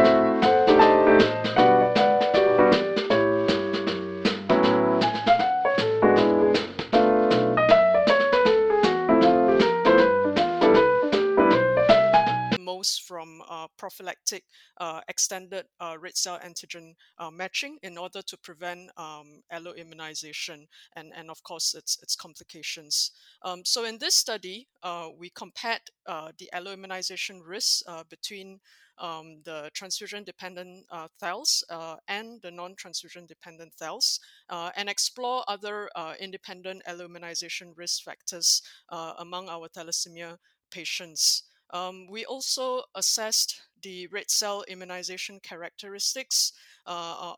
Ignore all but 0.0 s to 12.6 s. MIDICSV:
0, 0, Header, 1, 5, 480
1, 0, Start_track
1, 0, Tempo, 382409
1, 46, Time_signature, 4, 2, 24, 8
1, 15773, End_track
2, 0, Start_track
2, 0, Title_t, "Grand piano"
2, 0, Program_c, 0, 0
2, 0, Note_on_c, 0, 57, 70
2, 0, Note_on_c, 0, 60, 60
2, 0, Note_on_c, 0, 64, 57
2, 0, Note_on_c, 0, 66, 77
2, 0, Note_on_c, 0, 69, 64
2, 0, Note_on_c, 0, 72, 62
2, 0, Note_on_c, 0, 76, 90
2, 327, Note_off_c, 0, 76, 0
2, 499, Note_off_c, 0, 60, 0
2, 500, Note_off_c, 0, 57, 0
2, 500, Note_off_c, 0, 64, 0
2, 503, Note_off_c, 0, 66, 0
2, 531, Note_on_c, 0, 78, 86
2, 536, Note_off_c, 0, 69, 0
2, 538, Note_off_c, 0, 72, 0
2, 555, Note_on_c, 0, 69, 59
2, 557, Note_on_c, 0, 72, 55
2, 850, Note_on_c, 0, 57, 67
2, 858, Note_on_c, 0, 62, 60
2, 859, Note_on_c, 0, 63, 62
2, 865, Note_on_c, 0, 67, 75
2, 989, Note_off_c, 0, 69, 0
2, 990, Note_off_c, 0, 72, 0
2, 994, Note_on_c, 0, 81, 95
2, 1015, Note_on_c, 0, 72, 68
2, 1015, Note_on_c, 0, 75, 71
2, 1024, Note_off_c, 0, 78, 0
2, 1293, Note_off_c, 0, 57, 0
2, 1297, Note_off_c, 0, 62, 0
2, 1298, Note_off_c, 0, 63, 0
2, 1301, Note_off_c, 0, 67, 0
2, 1338, Note_on_c, 0, 63, 72
2, 1339, Note_on_c, 0, 57, 84
2, 1339, Note_on_c, 0, 62, 66
2, 1341, Note_on_c, 0, 67, 86
2, 1481, Note_off_c, 0, 57, 0
2, 1481, Note_off_c, 0, 62, 0
2, 1481, Note_off_c, 0, 63, 0
2, 1482, Note_off_c, 0, 67, 0
2, 1742, Note_off_c, 0, 81, 0
2, 1921, Note_off_c, 0, 72, 0
2, 1921, Note_off_c, 0, 75, 0
2, 1962, Note_on_c, 0, 78, 95
2, 1976, Note_on_c, 0, 55, 58
2, 1980, Note_on_c, 0, 59, 53
2, 1984, Note_on_c, 0, 62, 55
2, 1985, Note_on_c, 0, 66, 63
2, 1991, Note_on_c, 0, 74, 67
2, 1995, Note_on_c, 0, 71, 60
2, 2252, Note_off_c, 0, 55, 0
2, 2254, Note_off_c, 0, 59, 0
2, 2256, Note_off_c, 0, 62, 0
2, 2256, Note_off_c, 0, 66, 0
2, 2262, Note_off_c, 0, 74, 0
2, 2281, Note_on_c, 0, 74, 64
2, 2286, Note_off_c, 0, 78, 0
2, 2437, Note_off_c, 0, 74, 0
2, 2472, Note_on_c, 0, 78, 78
2, 2484, Note_off_c, 0, 71, 0
2, 2496, Note_on_c, 0, 74, 57
2, 2503, Note_on_c, 0, 71, 57
2, 2923, Note_off_c, 0, 74, 0
2, 2942, Note_on_c, 0, 74, 81
2, 2954, Note_off_c, 0, 78, 0
2, 2962, Note_on_c, 0, 66, 55
2, 2967, Note_on_c, 0, 67, 59
2, 3229, Note_off_c, 0, 66, 0
2, 3240, Note_on_c, 0, 59, 73
2, 3245, Note_on_c, 0, 55, 77
2, 3245, Note_on_c, 0, 62, 65
2, 3248, Note_on_c, 0, 66, 81
2, 3385, Note_off_c, 0, 71, 0
2, 3392, Note_off_c, 0, 59, 0
2, 3394, Note_off_c, 0, 55, 0
2, 3394, Note_off_c, 0, 62, 0
2, 3396, Note_off_c, 0, 66, 0
2, 3676, Note_off_c, 0, 74, 0
2, 3857, Note_off_c, 0, 67, 0
2, 3894, Note_on_c, 0, 73, 74
2, 3919, Note_on_c, 0, 67, 51
2, 3924, Note_on_c, 0, 64, 54
2, 5281, Note_off_c, 0, 73, 0
2, 5293, Note_off_c, 0, 67, 0
2, 5296, Note_off_c, 0, 64, 0
2, 5639, Note_on_c, 0, 45, 71
2, 5642, Note_on_c, 0, 54, 71
2, 5647, Note_on_c, 0, 59, 66
2, 5648, Note_on_c, 0, 61, 64
2, 5649, Note_on_c, 0, 64, 76
2, 6254, Note_off_c, 0, 45, 0
2, 6256, Note_off_c, 0, 54, 0
2, 6258, Note_off_c, 0, 59, 0
2, 6258, Note_off_c, 0, 61, 0
2, 6259, Note_off_c, 0, 64, 0
2, 6314, Note_on_c, 0, 80, 66
2, 6603, Note_off_c, 0, 80, 0
2, 6621, Note_on_c, 0, 77, 76
2, 6774, Note_off_c, 0, 77, 0
2, 6776, Note_on_c, 0, 78, 75
2, 7074, Note_off_c, 0, 78, 0
2, 7090, Note_on_c, 0, 73, 66
2, 7248, Note_off_c, 0, 73, 0
2, 7290, Note_on_c, 0, 69, 61
2, 7558, Note_on_c, 0, 56, 73
2, 7562, Note_on_c, 0, 59, 61
2, 7563, Note_on_c, 0, 66, 79
2, 7564, Note_on_c, 0, 62, 58
2, 7571, Note_off_c, 0, 69, 0
2, 7725, Note_off_c, 0, 66, 0
2, 7760, Note_on_c, 0, 64, 62
2, 8046, Note_off_c, 0, 64, 0
2, 8052, Note_on_c, 0, 68, 73
2, 8149, Note_off_c, 0, 68, 0
2, 8173, Note_off_c, 0, 56, 0
2, 8176, Note_off_c, 0, 59, 0
2, 8177, Note_off_c, 0, 62, 0
2, 8698, Note_on_c, 0, 57, 69
2, 8700, Note_on_c, 0, 65, 74
2, 8702, Note_on_c, 0, 59, 57
2, 8702, Note_on_c, 0, 62, 54
2, 9422, Note_off_c, 0, 57, 0
2, 9422, Note_off_c, 0, 65, 0
2, 9423, Note_off_c, 0, 59, 0
2, 9423, Note_off_c, 0, 62, 0
2, 9505, Note_on_c, 0, 75, 88
2, 9656, Note_off_c, 0, 75, 0
2, 9677, Note_on_c, 0, 76, 89
2, 9964, Note_off_c, 0, 76, 0
2, 9971, Note_on_c, 0, 74, 76
2, 10128, Note_off_c, 0, 74, 0
2, 10162, Note_on_c, 0, 73, 80
2, 10447, Note_off_c, 0, 73, 0
2, 10453, Note_on_c, 0, 71, 85
2, 10609, Note_off_c, 0, 71, 0
2, 10617, Note_on_c, 0, 69, 73
2, 10914, Note_off_c, 0, 69, 0
2, 10920, Note_on_c, 0, 68, 74
2, 11083, Note_off_c, 0, 68, 0
2, 11097, Note_on_c, 0, 66, 66
2, 11393, Note_off_c, 0, 66, 0
2, 11403, Note_on_c, 0, 53, 59
2, 11405, Note_on_c, 0, 57, 56
2, 11406, Note_on_c, 0, 64, 82
2, 11413, Note_on_c, 0, 60, 59
2, 11566, Note_off_c, 0, 64, 0
2, 11586, Note_on_c, 0, 65, 65
2, 11878, Note_off_c, 0, 65, 0
2, 11901, Note_on_c, 0, 67, 67
2, 12015, Note_off_c, 0, 53, 0
2, 12016, Note_off_c, 0, 57, 0
2, 12020, Note_off_c, 0, 60, 0
2, 12053, Note_off_c, 0, 67, 0
2, 12076, Note_on_c, 0, 70, 69
2, 12363, Note_off_c, 0, 70, 0
2, 12364, Note_on_c, 0, 53, 63
2, 12368, Note_on_c, 0, 57, 58
2, 12369, Note_on_c, 0, 59, 58
2, 12374, Note_on_c, 0, 64, 70
2, 12379, Note_on_c, 0, 72, 95
2, 12512, Note_off_c, 0, 53, 0
2, 12514, Note_off_c, 0, 57, 0
2, 12515, Note_off_c, 0, 59, 0
2, 12517, Note_off_c, 0, 64, 0
2, 12532, Note_off_c, 0, 72, 0
2, 12547, Note_on_c, 0, 71, 78
2, 12838, Note_off_c, 0, 71, 0
2, 12858, Note_on_c, 0, 62, 55
2, 13011, Note_off_c, 0, 62, 0
2, 13020, Note_on_c, 0, 65, 66
2, 13315, Note_off_c, 0, 65, 0
2, 13319, Note_on_c, 0, 55, 69
2, 13324, Note_on_c, 0, 59, 61
2, 13327, Note_on_c, 0, 62, 53
2, 13330, Note_on_c, 0, 64, 72
2, 13347, Note_on_c, 0, 69, 82
2, 13469, Note_off_c, 0, 55, 0
2, 13472, Note_off_c, 0, 59, 0
2, 13473, Note_off_c, 0, 62, 0
2, 13475, Note_off_c, 0, 64, 0
2, 13496, Note_off_c, 0, 69, 0
2, 13510, Note_on_c, 0, 71, 85
2, 13799, Note_off_c, 0, 71, 0
2, 13836, Note_on_c, 0, 62, 51
2, 13972, Note_on_c, 0, 67, 61
2, 13980, Note_off_c, 0, 62, 0
2, 14270, Note_off_c, 0, 67, 0
2, 14274, Note_on_c, 0, 55, 64
2, 14275, Note_on_c, 0, 59, 60
2, 14279, Note_on_c, 0, 62, 61
2, 14282, Note_on_c, 0, 64, 70
2, 14305, Note_on_c, 0, 71, 81
2, 14427, Note_off_c, 0, 55, 0
2, 14427, Note_off_c, 0, 59, 0
2, 14429, Note_off_c, 0, 62, 0
2, 14431, Note_off_c, 0, 64, 0
2, 14455, Note_off_c, 0, 71, 0
2, 14472, Note_on_c, 0, 72, 78
2, 14760, Note_off_c, 0, 72, 0
2, 14772, Note_on_c, 0, 74, 77
2, 14927, Note_off_c, 0, 74, 0
2, 14932, Note_on_c, 0, 76, 81
2, 15230, Note_off_c, 0, 76, 0
2, 15235, Note_on_c, 0, 80, 99
2, 15681, Note_off_c, 0, 80, 0
2, 15773, End_track
3, 0, Start_track
3, 0, Title_t, "Upright bass"
3, 0, Program_c, 1, 32
3, 525, Note_on_c, 1, 31, 85
3, 992, Note_off_c, 1, 31, 0
3, 1012, Note_on_c, 1, 29, 74
3, 1476, Note_off_c, 1, 29, 0
3, 1490, Note_on_c, 1, 33, 83
3, 1954, Note_off_c, 1, 33, 0
3, 1973, Note_on_c, 1, 35, 76
3, 2436, Note_off_c, 1, 35, 0
3, 2452, Note_on_c, 1, 37, 92
3, 2740, Note_off_c, 1, 37, 0
3, 2936, Note_on_c, 1, 38, 72
3, 3084, Note_off_c, 1, 38, 0
3, 3084, Note_on_c, 1, 35, 53
3, 3230, Note_off_c, 1, 35, 0
3, 3238, Note_on_c, 1, 31, 65
3, 3391, Note_off_c, 1, 31, 0
3, 3408, Note_on_c, 1, 40, 92
3, 3697, Note_off_c, 1, 40, 0
3, 3892, Note_on_c, 1, 45, 81
3, 4356, Note_off_c, 1, 45, 0
3, 4372, Note_on_c, 1, 43, 80
3, 4835, Note_off_c, 1, 43, 0
3, 4855, Note_on_c, 1, 42, 77
3, 5317, Note_off_c, 1, 42, 0
3, 5330, Note_on_c, 1, 43, 88
3, 5795, Note_off_c, 1, 43, 0
3, 5809, Note_on_c, 1, 45, 68
3, 6274, Note_off_c, 1, 45, 0
3, 6294, Note_on_c, 1, 33, 78
3, 6757, Note_off_c, 1, 33, 0
3, 6769, Note_on_c, 1, 37, 76
3, 7234, Note_off_c, 1, 37, 0
3, 7249, Note_on_c, 1, 33, 81
3, 7714, Note_off_c, 1, 33, 0
3, 7734, Note_on_c, 1, 32, 78
3, 8196, Note_off_c, 1, 32, 0
3, 8213, Note_on_c, 1, 30, 78
3, 8676, Note_off_c, 1, 30, 0
3, 8694, Note_on_c, 1, 31, 72
3, 9156, Note_off_c, 1, 31, 0
3, 9170, Note_on_c, 1, 35, 88
3, 9634, Note_off_c, 1, 35, 0
3, 9648, Note_on_c, 1, 42, 75
3, 10113, Note_off_c, 1, 42, 0
3, 10128, Note_on_c, 1, 40, 75
3, 10593, Note_off_c, 1, 40, 0
3, 10604, Note_on_c, 1, 37, 75
3, 11071, Note_off_c, 1, 37, 0
3, 11087, Note_on_c, 1, 40, 88
3, 11552, Note_off_c, 1, 40, 0
3, 11559, Note_on_c, 1, 38, 80
3, 12028, Note_off_c, 1, 38, 0
3, 12047, Note_on_c, 1, 41, 76
3, 12512, Note_off_c, 1, 41, 0
3, 12524, Note_on_c, 1, 43, 73
3, 12990, Note_off_c, 1, 43, 0
3, 13005, Note_on_c, 1, 40, 92
3, 13470, Note_off_c, 1, 40, 0
3, 13483, Note_on_c, 1, 36, 85
3, 13773, Note_off_c, 1, 36, 0
3, 13960, Note_on_c, 1, 38, 86
3, 14428, Note_off_c, 1, 38, 0
3, 14439, Note_on_c, 1, 35, 77
3, 14907, Note_off_c, 1, 35, 0
3, 14919, Note_on_c, 1, 36, 93
3, 15387, Note_off_c, 1, 36, 0
3, 15396, Note_on_c, 1, 35, 81
3, 15773, Note_off_c, 1, 35, 0
3, 15773, End_track
4, 0, Start_track
4, 0, Title_t, "Muted upright bass strokes"
4, 356, Note_on_c, 9, 29, 36
4, 481, Note_off_c, 9, 29, 0
4, 2766, Note_on_c, 9, 29, 41
4, 2891, Note_off_c, 9, 29, 0
4, 3706, Note_on_c, 9, 29, 37
4, 3832, Note_off_c, 9, 29, 0
4, 13784, Note_on_c, 9, 29, 39
4, 13909, Note_off_c, 9, 29, 0
4, 15773, End_track
5, 0, Start_track
5, 0, Title_t, "Drums"
5, 50, Note_on_c, 9, 36, 23
5, 52, Note_on_c, 9, 25, 48
5, 52, Note_on_c, 9, 38, 47
5, 176, Note_off_c, 9, 36, 0
5, 177, Note_off_c, 9, 38, 0
5, 529, Note_on_c, 9, 36, 23
5, 529, Note_on_c, 9, 38, 59
5, 529, Note_on_c, 9, 44, 58
5, 654, Note_off_c, 9, 36, 0
5, 654, Note_off_c, 9, 38, 0
5, 654, Note_off_c, 9, 44, 0
5, 841, Note_on_c, 9, 38, 54
5, 967, Note_off_c, 9, 38, 0
5, 1011, Note_on_c, 9, 36, 25
5, 1013, Note_off_c, 9, 25, 0
5, 1013, Note_on_c, 9, 25, 44
5, 1013, Note_on_c, 9, 38, 40
5, 1137, Note_off_c, 9, 36, 0
5, 1138, Note_off_c, 9, 38, 0
5, 1493, Note_on_c, 9, 36, 23
5, 1499, Note_on_c, 9, 38, 63
5, 1499, Note_on_c, 9, 44, 53
5, 1618, Note_off_c, 9, 36, 0
5, 1624, Note_off_c, 9, 38, 0
5, 1624, Note_off_c, 9, 44, 0
5, 1808, Note_on_c, 9, 38, 42
5, 1934, Note_off_c, 9, 38, 0
5, 1973, Note_on_c, 9, 36, 22
5, 1979, Note_off_c, 9, 25, 0
5, 1979, Note_on_c, 9, 25, 45
5, 1979, Note_on_c, 9, 38, 42
5, 2099, Note_off_c, 9, 36, 0
5, 2105, Note_off_c, 9, 38, 0
5, 2452, Note_on_c, 9, 36, 26
5, 2456, Note_on_c, 9, 38, 66
5, 2456, Note_on_c, 9, 44, 51
5, 2577, Note_off_c, 9, 36, 0
5, 2581, Note_off_c, 9, 38, 0
5, 2581, Note_off_c, 9, 44, 0
5, 2767, Note_on_c, 9, 38, 40
5, 2893, Note_off_c, 9, 38, 0
5, 2932, Note_off_c, 9, 25, 0
5, 2932, Note_on_c, 9, 25, 48
5, 2932, Note_on_c, 9, 36, 19
5, 2932, Note_on_c, 9, 38, 43
5, 3058, Note_off_c, 9, 36, 0
5, 3058, Note_off_c, 9, 38, 0
5, 3411, Note_on_c, 9, 36, 20
5, 3412, Note_on_c, 9, 38, 65
5, 3412, Note_on_c, 9, 44, 54
5, 3537, Note_off_c, 9, 36, 0
5, 3538, Note_off_c, 9, 38, 0
5, 3538, Note_off_c, 9, 44, 0
5, 3719, Note_on_c, 9, 38, 44
5, 3844, Note_off_c, 9, 38, 0
5, 3891, Note_on_c, 9, 36, 24
5, 3893, Note_off_c, 9, 25, 0
5, 3893, Note_on_c, 9, 25, 52
5, 3893, Note_on_c, 9, 38, 46
5, 4017, Note_off_c, 9, 36, 0
5, 4018, Note_off_c, 9, 38, 0
5, 4372, Note_on_c, 9, 36, 26
5, 4372, Note_on_c, 9, 38, 60
5, 4372, Note_on_c, 9, 44, 52
5, 4498, Note_off_c, 9, 36, 0
5, 4498, Note_off_c, 9, 38, 0
5, 4498, Note_off_c, 9, 44, 0
5, 4685, Note_on_c, 9, 38, 40
5, 4811, Note_off_c, 9, 38, 0
5, 4853, Note_on_c, 9, 36, 20
5, 4857, Note_off_c, 9, 25, 0
5, 4857, Note_on_c, 9, 25, 50
5, 4857, Note_on_c, 9, 38, 43
5, 4979, Note_off_c, 9, 36, 0
5, 4982, Note_off_c, 9, 38, 0
5, 5332, Note_on_c, 9, 36, 22
5, 5332, Note_on_c, 9, 38, 62
5, 5332, Note_on_c, 9, 44, 69
5, 5457, Note_off_c, 9, 36, 0
5, 5458, Note_off_c, 9, 38, 0
5, 5458, Note_off_c, 9, 44, 0
5, 5644, Note_on_c, 9, 36, 61
5, 5647, Note_on_c, 9, 38, 42
5, 5769, Note_off_c, 9, 36, 0
5, 5772, Note_off_c, 9, 38, 0
5, 5812, Note_on_c, 9, 36, 17
5, 5813, Note_off_c, 9, 25, 0
5, 5813, Note_on_c, 9, 25, 48
5, 5813, Note_on_c, 9, 38, 38
5, 5938, Note_off_c, 9, 36, 0
5, 5938, Note_off_c, 9, 38, 0
5, 6289, Note_on_c, 9, 38, 59
5, 6289, Note_on_c, 9, 44, 62
5, 6291, Note_on_c, 9, 36, 19
5, 6414, Note_off_c, 9, 38, 0
5, 6414, Note_off_c, 9, 44, 0
5, 6417, Note_off_c, 9, 36, 0
5, 6452, Note_on_c, 9, 38, 27
5, 6577, Note_off_c, 9, 38, 0
5, 6605, Note_on_c, 9, 38, 39
5, 6615, Note_off_c, 9, 38, 0
5, 6615, Note_on_c, 9, 38, 41
5, 6740, Note_off_c, 9, 38, 0
5, 6767, Note_off_c, 9, 25, 0
5, 6767, Note_on_c, 9, 25, 45
5, 6767, Note_on_c, 9, 38, 41
5, 6771, Note_on_c, 9, 36, 18
5, 6893, Note_off_c, 9, 38, 0
5, 6896, Note_off_c, 9, 36, 0
5, 7252, Note_on_c, 9, 36, 23
5, 7253, Note_on_c, 9, 38, 55
5, 7253, Note_on_c, 9, 44, 55
5, 7377, Note_off_c, 9, 36, 0
5, 7378, Note_off_c, 9, 38, 0
5, 7378, Note_off_c, 9, 44, 0
5, 7733, Note_on_c, 9, 36, 26
5, 7738, Note_off_c, 9, 25, 0
5, 7738, Note_on_c, 9, 25, 41
5, 7738, Note_on_c, 9, 38, 39
5, 7859, Note_off_c, 9, 36, 0
5, 7863, Note_off_c, 9, 38, 0
5, 8212, Note_on_c, 9, 36, 26
5, 8214, Note_on_c, 9, 38, 61
5, 8214, Note_on_c, 9, 44, 60
5, 8338, Note_off_c, 9, 36, 0
5, 8339, Note_off_c, 9, 38, 0
5, 8339, Note_off_c, 9, 44, 0
5, 8522, Note_on_c, 9, 36, 54
5, 8525, Note_on_c, 9, 38, 41
5, 8647, Note_off_c, 9, 36, 0
5, 8650, Note_off_c, 9, 38, 0
5, 8690, Note_on_c, 9, 36, 19
5, 8693, Note_off_c, 9, 25, 0
5, 8693, Note_on_c, 9, 25, 40
5, 8693, Note_on_c, 9, 38, 39
5, 8816, Note_off_c, 9, 36, 0
5, 8819, Note_off_c, 9, 38, 0
5, 9169, Note_on_c, 9, 38, 62
5, 9169, Note_on_c, 9, 44, 51
5, 9170, Note_on_c, 9, 36, 18
5, 9295, Note_off_c, 9, 36, 0
5, 9295, Note_off_c, 9, 38, 0
5, 9295, Note_off_c, 9, 44, 0
5, 9648, Note_off_c, 9, 25, 0
5, 9648, Note_on_c, 9, 25, 43
5, 9648, Note_on_c, 9, 36, 18
5, 9648, Note_on_c, 9, 38, 43
5, 9774, Note_off_c, 9, 36, 0
5, 9774, Note_off_c, 9, 38, 0
5, 10127, Note_on_c, 9, 36, 25
5, 10128, Note_on_c, 9, 38, 55
5, 10128, Note_on_c, 9, 44, 47
5, 10252, Note_off_c, 9, 36, 0
5, 10254, Note_off_c, 9, 38, 0
5, 10254, Note_off_c, 9, 44, 0
5, 10285, Note_on_c, 9, 38, 28
5, 10410, Note_off_c, 9, 38, 0
5, 10447, Note_on_c, 9, 38, 45
5, 10572, Note_off_c, 9, 38, 0
5, 10605, Note_on_c, 9, 36, 18
5, 10607, Note_off_c, 9, 25, 0
5, 10607, Note_on_c, 9, 25, 45
5, 10607, Note_on_c, 9, 38, 41
5, 10731, Note_off_c, 9, 36, 0
5, 10732, Note_off_c, 9, 38, 0
5, 11084, Note_on_c, 9, 36, 26
5, 11084, Note_on_c, 9, 38, 62
5, 11084, Note_on_c, 9, 44, 58
5, 11209, Note_off_c, 9, 36, 0
5, 11210, Note_off_c, 9, 38, 0
5, 11210, Note_off_c, 9, 44, 0
5, 11562, Note_off_c, 9, 25, 0
5, 11562, Note_on_c, 9, 25, 44
5, 11562, Note_on_c, 9, 36, 17
5, 11562, Note_on_c, 9, 38, 40
5, 11687, Note_off_c, 9, 36, 0
5, 11688, Note_off_c, 9, 38, 0
5, 12043, Note_on_c, 9, 36, 27
5, 12044, Note_on_c, 9, 38, 59
5, 12044, Note_on_c, 9, 44, 54
5, 12168, Note_off_c, 9, 36, 0
5, 12170, Note_off_c, 9, 38, 0
5, 12170, Note_off_c, 9, 44, 0
5, 12359, Note_on_c, 9, 38, 39
5, 12485, Note_off_c, 9, 38, 0
5, 12524, Note_on_c, 9, 36, 23
5, 12525, Note_off_c, 9, 25, 0
5, 12525, Note_on_c, 9, 25, 51
5, 12525, Note_on_c, 9, 38, 41
5, 12649, Note_off_c, 9, 36, 0
5, 12651, Note_off_c, 9, 38, 0
5, 13005, Note_on_c, 9, 36, 20
5, 13008, Note_on_c, 9, 38, 64
5, 13008, Note_on_c, 9, 44, 62
5, 13130, Note_off_c, 9, 36, 0
5, 13134, Note_off_c, 9, 38, 0
5, 13134, Note_off_c, 9, 44, 0
5, 13317, Note_on_c, 9, 38, 43
5, 13443, Note_off_c, 9, 38, 0
5, 13483, Note_on_c, 9, 36, 23
5, 13487, Note_off_c, 9, 25, 0
5, 13487, Note_on_c, 9, 25, 48
5, 13487, Note_on_c, 9, 38, 46
5, 13608, Note_off_c, 9, 36, 0
5, 13613, Note_off_c, 9, 38, 0
5, 13961, Note_on_c, 9, 38, 60
5, 13961, Note_on_c, 9, 44, 52
5, 13962, Note_on_c, 9, 36, 21
5, 14086, Note_off_c, 9, 38, 0
5, 14086, Note_off_c, 9, 44, 0
5, 14087, Note_off_c, 9, 36, 0
5, 14440, Note_on_c, 9, 36, 18
5, 14442, Note_off_c, 9, 25, 0
5, 14442, Note_on_c, 9, 25, 48
5, 14442, Note_on_c, 9, 38, 43
5, 14566, Note_off_c, 9, 36, 0
5, 14568, Note_off_c, 9, 38, 0
5, 14920, Note_on_c, 9, 36, 22
5, 14922, Note_on_c, 9, 38, 71
5, 14922, Note_on_c, 9, 44, 62
5, 15045, Note_off_c, 9, 36, 0
5, 15048, Note_off_c, 9, 38, 0
5, 15048, Note_off_c, 9, 44, 0
5, 15228, Note_on_c, 9, 38, 43
5, 15353, Note_off_c, 9, 38, 0
5, 15393, Note_off_c, 9, 25, 0
5, 15393, Note_on_c, 9, 25, 46
5, 15393, Note_on_c, 9, 38, 42
5, 15396, Note_on_c, 9, 36, 24
5, 15518, Note_off_c, 9, 38, 0
5, 15522, Note_off_c, 9, 36, 0
5, 15709, Note_on_c, 9, 38, 57
5, 15773, Note_off_c, 9, 25, 0
5, 15773, Note_off_c, 9, 38, 0
5, 15773, End_track
0, 0, End_of_file